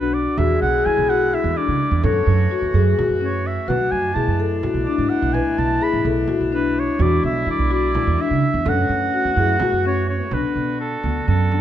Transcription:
Already playing: upright bass B1, woodwind section D3 B3 A4, marimba D4, french horn F#4, oboe B4
0.14 oboe D5
0.37 upright bass E2, woodwind section G#3 E4, marimba F#4, french horn G#4, oboe E5, frame drum
0.62 upright bass B1, oboe F#5, frame drum
0.86 upright bass E3, marimba E4, oboe G#5
0.98 upright bass B1
1.09 marimba F#4, oboe F#5
1.34 marimba E4, oboe E5
1.44 upright bass E2
1.57 marimba D4, oboe D5
1.68 upright bass C#3
1.91 upright bass E2
2.03 upright bass F#2, woodwind section E3 A3 F#4, french horn A4, marimba A4, oboe C#5, frame drum
2.27 upright bass F#2
2.51 marimba F#4
2.62 upright bass E2
2.74 upright bass F#2, marimba G#4, french horn G#4, frame drum
2.99 marimba F#4, frame drum
3.09 upright bass F#2
3.21 marimba C#4, oboe C#5
3.47 oboe E5
3.67 upright bass B1, woodwind section B2 D4, french horn F#4, marimba B4, oboe F#5, frame drum
3.92 upright bass F#2, oboe G#5
4.14 upright bass B2, french horn E4, marimba G#4, oboe A5
4.28 upright bass F#2
4.40 marimba A4
4.63 marimba F#4, frame drum
4.74 upright bass B1
4.86 marimba D4, oboe D5
4.98 upright bass G#2
5.09 oboe F#5
5.22 upright bass B1
5.33 marimba B4, oboe G#5, frame drum
5.58 upright bass B1, oboe A5
5.81 marimba G#4, oboe B5
5.93 upright bass A1
6.05 upright bass B1, marimba A4
6.28 marimba F#4, frame drum
6.41 upright bass B1
6.52 marimba D4, oboe B4
6.79 oboe C#5
6.99 upright bass E2, woodwind section D3 G#3 E4, french horn D4, marimba F#4, oboe D5, frame drum
7.23 upright bass B1, oboe E5, frame drum
7.47 upright bass E3, marimba E4
7.51 oboe D5
7.59 upright bass B1
7.71 marimba F#4, oboe D5
7.95 marimba E4, frame drum
8.07 upright bass E2
8.19 marimba D4, oboe E5
8.31 upright bass C#3
8.54 upright bass E2
8.65 upright bass F#2, woodwind section E3 A3 F#4, french horn C#4, marimba A4, oboe F#5, frame drum
8.89 upright bass F#2, frame drum
9.14 marimba F#4
9.25 upright bass E2
9.36 upright bass F#2, french horn E4, marimba G#4, frame drum
9.59 french horn F#4, marimba F#4, frame drum
9.72 upright bass F#2
9.83 marimba C#4, oboe C#5, frame drum
10.07 french horn C#4, oboe C#5
10.31 upright bass B1, woodwind section D3 B3 F#4, marimba D4, oboe B4, frame drum
10.56 upright bass B2, marimba B3, frame drum
10.81 oboe A4
11.03 upright bass D2, marimba B3, frame drum
11.28 upright bass F#2, marimba C#4, oboe A4, frame drum
11.52 marimba D4, frame drum

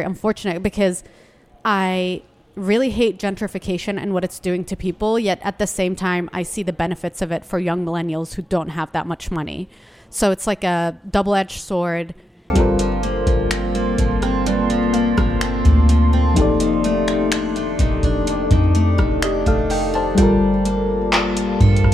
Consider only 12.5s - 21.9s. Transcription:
Already playing: steel-string acoustic guitar D3 C4 F4 A4, fm electric piano F5, ambient pad F5
12.53 808-style bass G1, steel-string acoustic guitar G2, fm electric piano G3 F4 A4, ambient pad A#3 A5 C6, kick, closed hi-hat
12.59 fm electric piano A#4 C5
12.79 steel-string acoustic guitar F3, closed hi-hat
13.03 steel-string acoustic guitar A#3, closed hi-hat
13.27 808-style bass G1, steel-string acoustic guitar F3, kick, closed hi-hat
13.51 steel-string acoustic guitar C4, finger snap, closed hi-hat
13.75 steel-string acoustic guitar A#3, closed hi-hat
13.98 808-style bass G1, steel-string acoustic guitar F3, kick, closed hi-hat
14.22 steel-string acoustic guitar C4, cross-stick, closed hi-hat
14.46 steel-string acoustic guitar G2, closed hi-hat
14.70 steel-string acoustic guitar F3, closed hi-hat
14.93 steel-string acoustic guitar A#3, synth pluck F5, closed hi-hat
15.17 808-style bass G1, steel-string acoustic guitar F3, kick, cross-stick
15.41 steel-string acoustic guitar C4, finger snap, closed hi-hat
15.65 808-style bass D2, steel-string acoustic guitar A#3, kick, closed hi-hat
15.89 steel-string acoustic guitar F3, closed hi-hat
16.13 steel-string acoustic guitar C4
16.34 808-style bass F1, steel-string acoustic guitar F2, fm electric piano F3 D#4, synth pluck D#4, ambient pad A4 D5 G5 D6, kick, closed hi-hat
16.38 fm electric piano G4 A4 D5
16.60 steel-string acoustic guitar D#3, closed hi-hat
16.84 steel-string acoustic guitar A3, closed hi-hat
17.08 steel-string acoustic guitar D#3, finger snap, closed hi-hat
17.32 steel-string acoustic guitar D4, finger snap, closed hi-hat
17.56 steel-string acoustic guitar A3, closed hi-hat
17.79 808-style bass F1, steel-string acoustic guitar D#3, kick, closed hi-hat
18.03 steel-string acoustic guitar D4, kick, closed hi-hat
18.27 steel-string acoustic guitar F2, closed hi-hat
18.51 808-style bass F2, steel-string acoustic guitar D#3, kick, closed hi-hat
18.75 steel-string acoustic guitar A3, closed hi-hat
18.98 808-style bass F1, steel-string acoustic guitar D#3, kick, cross-stick
19.22 steel-string acoustic guitar D4, fm electric piano G4 D#5, finger snap, closed hi-hat
19.46 808-style bass F1, steel-string acoustic guitar A3, fm electric piano A4 F5, kick, closed hi-hat
19.70 steel-string acoustic guitar D#3, fm electric piano G5, open hi-hat
19.94 steel-string acoustic guitar D4, fm electric piano C5 A5
20.15 808-style bass G1, fm electric piano G3 F4, steel-string acoustic guitar G3, ambient pad A#3 G4 F5 A5, kick, closed hi-hat
20.20 fm electric piano A4 A#4
20.65 steel-string acoustic guitar A#3, closed hi-hat
21.13 steel-string acoustic guitar F4, synth pluck D5, clap, closed hi-hat
21.37 closed hi-hat
21.60 808-style bass G2, steel-string acoustic guitar A4, kick, closed hi-hat
21.77 closed hi-hat
21.84 kick, cross-stick

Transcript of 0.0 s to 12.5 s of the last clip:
unfortunate because I really hate gentrification and what it's doing to people. Yet at the same time, I see the benefits of it for young millennials who don't have that much money. So it's like a double edged sword.